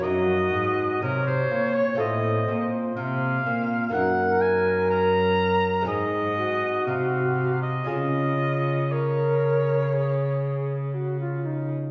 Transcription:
<<
  \new Staff \with { instrumentName = "Oboe" } { \time 4/4 \key f \phrygian \tempo 4 = 61 ees''4 bes'16 c''8 des''16 ees''8. r16 f''4 | \key des \major ges''8 aes''8 bes''4 ees''4 f''8. ees''16 | ees''4 des''2 r4 | }
  \new Staff \with { instrumentName = "Flute" } { \time 4/4 \key f \phrygian ges'4 des''4 c''4. r8 | \key des \major bes'2 aes'8 ges'4. | f'4 bes'4 aes'4 ges'16 f'16 ees'8 | }
  \new Staff \with { instrumentName = "Lute" } { \time 4/4 \key f \phrygian <bes ees' bes'>2 <c' f' a'>2 | \key des \major <bes ees' bes'>2 <aes c' ees' aes'>2 | <des' f' aes'>1 | }
  \new Staff \with { instrumentName = "Lute" } { \clef bass \time 4/4 \key f \phrygian ges,8 aes,8 c8 bes,8 a,8 bes,8 c8 bes,8 | \key des \major ges,2 aes,4 c4 | des1 | }
  \new Staff \with { instrumentName = "Cello" } { \clef bass \time 4/4 \key f \phrygian ges,8 aes,8 c8 bes,8 a,8 bes,8 c8 bes,8 | \key des \major ges,2 aes,4 c4 | des1 | }
>>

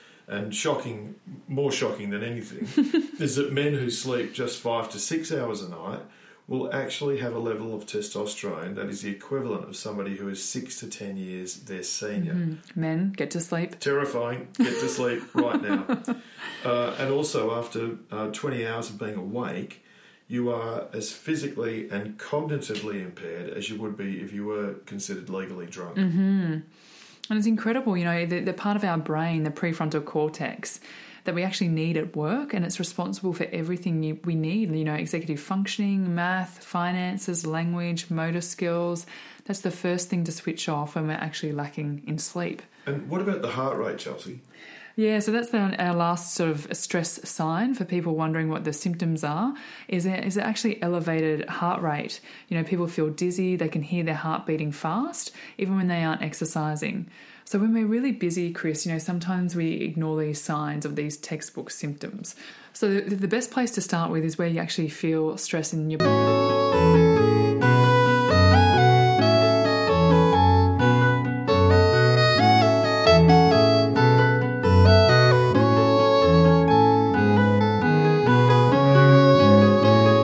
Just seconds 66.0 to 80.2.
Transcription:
<<
  \new Staff \with { instrumentName = "Soprano saxophone" } { \time 7/8 \key a \lydian \tempo 4 = 133 cis''4. b'8 a'8 gis'8. r16 | b'4. dis''8 gis''8 fis''4 | e''4 dis''8 cis''8 b'8 a'8. r16 | b'4 r8 cis''8 dis''4 dis''8 |
fis''8 e''8 dis''8 e''8 fis''8 e''8. r16 | a'4 r8 b'8 e''8 dis''8 b'8 | cis''2~ cis''8 a'4 | gis'8 b'8 a'8 gis'4 b'8 b'8 |
cis''2~ cis''8 cis''4 | }
  \new Staff \with { instrumentName = "Harp" } { \time 7/8 \key a \lydian cis'8 a'8 cis'8 a'8 cis'8 gis'4 | b8 b'8 b8 a'8 b8 fis'4 | cis'8 a'8 cis'8 a'8 cis'8 gis''4 | b8 b'8 b8 a'8 b8 fis'4 |
cis'8 a'8 cis'8 a'8 cis'8 gis'4 | b8 b'8 b8 a'8 b8 fis'4 | cis'8 a'8 cis'8 a'8 cis'8 gis''4 | b8 b'4 b8 gis'8 b8 gis'8 |
cis'8 fis'4 cis'8 gis'8 cis'8 gis'8 | }
  \new Staff \with { instrumentName = "Cello" } { \clef bass \time 7/8 \key a \lydian a,8 r4 e,4 a,4 | b,8 r4 fis,4 b,4 | a,8 r4 e,4 fis,4 | b,8 r4 fis,4 b,4 |
a,8 r4 e,4 a,4 | b,8 r4 fis,4 b,4 | a,8 r4 e,4 a,4 | gis,4. dis4 b,4 |
cis4. gis,4 a,4 | }
>>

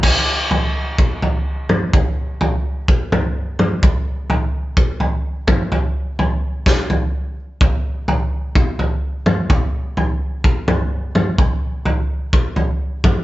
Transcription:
\new DrumStaff \with { instrumentName = "Drums" } \drummode { \time 4/4 \tempo 4 = 127 <cymc bd tomfh>4 tomfh4 bd8 tomfh8 r8 toml8 | <bd tomfh>4 tomfh4 bd8 <tomfh toml>8 r8 toml8 | <bd tomfh>4 tomfh4 bd8 tomfh8 r8 <bd toml>8 | tomfh4 tomfh4 <bd sn>8 tomfh8 r4 |
<bd tomfh>4 tomfh4 bd8 tomfh8 r8 toml8 | <bd tomfh>4 tomfh4 bd8 <tomfh toml>8 r8 toml8 | <bd tomfh>4 tomfh4 bd8 tomfh8 r8 <bd toml>8 | }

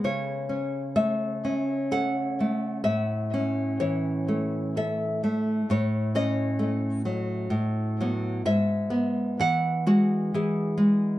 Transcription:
\new Staff \with { instrumentName = "Nylon-string guitar" } { \time 3/4 \key a \major \tempo 4 = 64 << { cis''4 e''4 fis''4 | e''4 cis''4 e''8 r8 | \key e \major cis''8 dis''2~ dis''8 | e''4 fis''8 fis'8 gis'4 | } \\ { cis8 cis'8 a8 cis'8 a'8 a8 | a,8 cis'8 e8 a8 a'8 a8 | a,8 cis'8 a8 fis8 a,8 <fis b>8 | gis,8 b8 e8 gis8 e8 gis8 | } >> }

